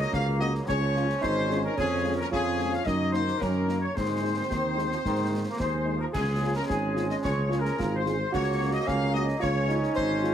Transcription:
Already playing: F#3 A#3 C#4
0.00 D#5
0.13 C#2 F5, concert bass drum, snare
0.39 A#3 C#4 F#4 D#5, snare
0.55 snare
0.66 C#2 F3 C#4 G#4 C#5, concert bass drum, snare
0.95 G#3 C#4 F4, snare
1.09 snare
1.20 G#1 D#4 C5, concert bass drum, snare
1.50 G#3 C#4 F4, snare
1.64 A#4
1.76 F2 F3 C#4 G#4, concert bass drum, snare, crash
2.04 G#3 C#4 F4
2.16 A#4
2.30 F2 F3 C#4 F4 G#4, concert bass drum, snare
2.59 G#3 C#4 F4, snare
2.70 F5, snare
2.75 F5
2.84 F#2 D#3 A#3 D#4 D#5, concert bass drum, snare
3.11 A#3 D#4 C5, snare
3.28 snare
3.39 F#2 D#3 A#3 C#4 A#4, concert bass drum, snare
3.67 A#3 D#4, snare
3.80 C#5
3.93 G#2 D#3 G#3 C4 C5, concert bass drum, snare, crash
4.21 G#3 D#4
4.47 D#2 D#3, concert bass drum, snare
4.75 G#3 D#4, snare
4.92 F3, snare
5.05 G#2 D#3, concert bass drum, snare
5.30 G#3 D#4
5.49 A#3
5.59 D#2 G#3 C5, concert bass drum, snare
5.85 G#3 D#4
5.94 F3
5.99 A#4
6.12 C#2 F3 G#3 C#4 G#4, concert bass drum, snare, crash
6.41 G#3 C#4 F4
6.55 A#4
6.66 G#1 G#4, concert bass drum, snare
6.95 G#3 C#4 F4, snare
7.09 D#5, snare
7.23 C#2 C#5, concert bass drum, snare
7.50 G#3 C#4 F4, snare
7.59 A#4
7.65 snare
7.78 G#1 F4, concert bass drum, snare
7.95 C5
8.06 G#3 C#4 F4 G#4, snare
8.31 C#2 F#3 A#3 F#4 C#5, concert bass drum, snare, crash
8.59 A#3 C#4 F#4
8.73 D#5
8.86 C#2 C#4 F5, concert bass drum, snare
9.13 A#3 C#4 F#4 D#5, snare
9.28 snare
9.40 C#2 F3 C#4 F4 C#5, concert bass drum, snare
9.68 G#3 C#4 D#4 F4, snare
9.83 snare
9.94 G#1 C5, concert bass drum, snare
10.22 G#3 C#4 F4, snare

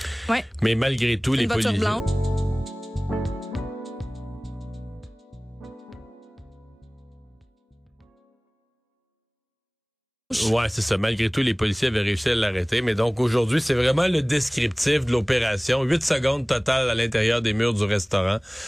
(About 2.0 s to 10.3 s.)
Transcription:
Already playing: F#3 A3 C#4 E4 A4
2.06 F#1, cabasa
2.24 cabasa
2.37 cabasa
2.51 E1
2.66 cabasa
2.83 cabasa
2.95 F#1, cabasa
3.09 F#3 A3 C#4 E4 A4
3.25 kick, cabasa
3.42 cabasa
3.52 B1 A3 B3 D4, kick
3.56 F#4 B4, cabasa
3.85 cabasa
4.00 B1, kick, cabasa
4.15 cabasa
4.43 B1, cabasa
4.61 cabasa
4.74 cabasa
4.89 A1
5.03 kick, cabasa
5.19 cabasa
5.33 B1, cabasa
5.61 A3 B3 D4 F#4 B4, cabasa
5.79 cabasa
5.88 G#3 B3 C#4
5.92 C#2 F4 B4, kick, cabasa
6.22 cabasa
6.38 C#2, kick, cabasa
6.52 cabasa
6.82 C#2, cabasa
6.98 cabasa
7.12 cabasa
7.26 B1
7.41 kick, cabasa
7.57 cabasa
7.70 C#2, cabasa
7.86 kick
7.99 G#3 B3 C#4 F4 C#5, kick, cabasa
8.17 cabasa

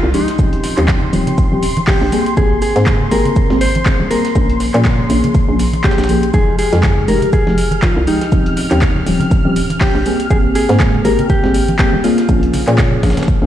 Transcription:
Already playing: F4 C6
0.03 C2
0.14 F3 G#3 D#4 G4, open hi-hat, shaker
0.28 snare, closed hi-hat
0.38 D#1 F3 C4 C#4 G4, kick, closed hi-hat, high conga, shaker
0.53 closed hi-hat
0.64 snare, open hi-hat, shaker
0.77 D#2 F3 C4 C#4 G4, clap, closed hi-hat
0.88 kick, snare, clap, closed hi-hat, shaker
1.02 low conga
1.13 D#1 F3 C4 C#4 G4, open hi-hat, high conga, shaker
1.27 closed hi-hat, low conga
1.38 kick, closed hi-hat, shaker
1.52 D#1 F3 C4 C#4 G4
1.63 open hi-hat, shaker
1.77 closed hi-hat, high conga
1.87 F3 C4 C#4 G4, kick, snare, clap, closed hi-hat, open hi-hat
2.01 A#1
2.12 G3 A#3 C4 G#4, open hi-hat, shaker
2.26 closed hi-hat
2.37 G#1 A#3 C4 G4 G#4, kick, closed hi-hat, high conga, shaker
2.62 G#4, open hi-hat, shaker
2.76 G#2 G#3 A#3 C4 G#4, snare, closed hi-hat
2.86 kick, snare, clap, closed hi-hat, shaker
3.01 low conga
3.11 G#1 A#3 C4 G4 G#4 A#4, open hi-hat, high conga, shaker
3.25 closed hi-hat, low conga
3.36 kick, closed hi-hat, shaker
3.50 G#1 G3 A#3 C4 G#4, snare
3.61 C5, open hi-hat, shaker
3.75 closed hi-hat, high conga
3.86 G3 A#3 C4 G#4, kick, snare, clap, closed hi-hat, shaker
4.00 D#1
4.10 G3 A#3 C4 G#4 A#4, open hi-hat, shaker
4.25 snare, closed hi-hat
4.35 A#1 F3 A#3 C#4 G#4, kick, closed hi-hat, high conga, shaker
4.50 closed hi-hat
4.60 snare, open hi-hat, shaker
4.74 A#2 F3 A#3 C#4 G#4, clap, closed hi-hat
4.85 kick, snare, clap, closed hi-hat, shaker
4.99 low conga
5.09 A#1 F3 A#3 C#4 G#4, open hi-hat, high conga, shaker
5.24 closed hi-hat, low conga
5.35 kick, closed hi-hat, shaker
5.48 A#1 F3 A#3 C#4 G#4
5.59 open hi-hat, shaker
5.73 closed hi-hat, high conga
5.84 F3 A#3 C#4 G4 G#4, kick, snare, clap, closed hi-hat, shaker
5.91 snare, shaker
5.98 A#1, snare, shaker
6.04 snare, shaker
6.09 F3 A#3 C#4 G#4, open hi-hat, shaker
6.23 closed hi-hat
6.33 F1 F3 G#3 D#4 G4 G#4 F6, kick, closed hi-hat, high conga, shaker
6.59 G#4, open hi-hat, shaker
6.72 F2 F3 G#3 D#4 G#4, snare, closed hi-hat
6.83 kick, snare, clap, closed hi-hat, shaker
6.98 low conga
7.08 F1 F3 G#3 D#4 G4 A#4, open hi-hat, high conga, shaker
7.22 closed hi-hat, low conga
7.33 G#4, kick, closed hi-hat, shaker
7.47 F1 F3 G#3 D#4 G4, snare
7.58 open hi-hat, shaker
7.71 closed hi-hat, high conga
7.82 F3 G#3 D#4 F4 G4, kick, snare, clap, closed hi-hat, shaker
7.97 C2
8.07 F3 G#3 D#4 G4, open hi-hat, shaker
8.21 snare, closed hi-hat
8.32 D#1 F3 C4 C#4 G4, kick, closed hi-hat, high conga, shaker
8.46 closed hi-hat
8.57 snare, open hi-hat, shaker
8.71 D#2 F3 C4 C#4 G4, clap, closed hi-hat
8.82 kick, snare, clap, closed hi-hat, shaker
8.96 low conga
9.06 D#1 F3 C4 C#4 G4, open hi-hat, high conga, shaker
9.20 closed hi-hat, low conga
9.31 kick, closed hi-hat, shaker
9.45 D#1 F3 C4 C#4 G4
9.56 open hi-hat, shaker
9.70 closed hi-hat, high conga
9.81 F3 C4 C#4 G4, kick, snare, clap, closed hi-hat, open hi-hat
9.95 A#1
10.05 G3 A#3 C4 G#4, open hi-hat, shaker
10.20 closed hi-hat
10.30 G#1 A#3 C4 G4 G#4, kick, closed hi-hat, high conga, shaker
10.55 G#4, open hi-hat, shaker
10.69 G#2 G#3 A#3 C4 G#4, snare, closed hi-hat
10.80 kick, snare, clap, closed hi-hat, shaker
10.95 low conga
11.04 G#1 A#3 C4 G4 G#4 A#4, open hi-hat, high conga, shaker
11.19 closed hi-hat, low conga
11.30 G4, kick, closed hi-hat, shaker
11.43 G#1 G3 A#3 C4 G#4, snare
11.54 open hi-hat, shaker
11.68 closed hi-hat, high conga
11.79 G3 A#3 C4 G4 G#4, kick, snare, clap, closed hi-hat, shaker
11.93 D#1
12.04 G3 A#3 C4 F4 G#4, open hi-hat, shaker
12.18 snare, closed hi-hat
12.28 A#1 F3 A#3 C#4 G#4, kick, closed hi-hat, high conga, shaker
12.43 closed hi-hat
12.54 snare, open hi-hat, low conga, shaker
12.67 A#2 F3 A#3 C#4 G#4, clap, closed hi-hat
12.78 kick, snare, clap, closed hi-hat, shaker
12.92 low conga
13.03 A#1 F3 A#3 C#4 G#4, kick, snare, open hi-hat, high conga, shaker
13.10 snare, shaker
13.17 snare, closed hi-hat, low conga, shaker
13.23 snare, shaker
13.28 kick, closed hi-hat
13.42 A#1 F3 A#3 C#4 G#4

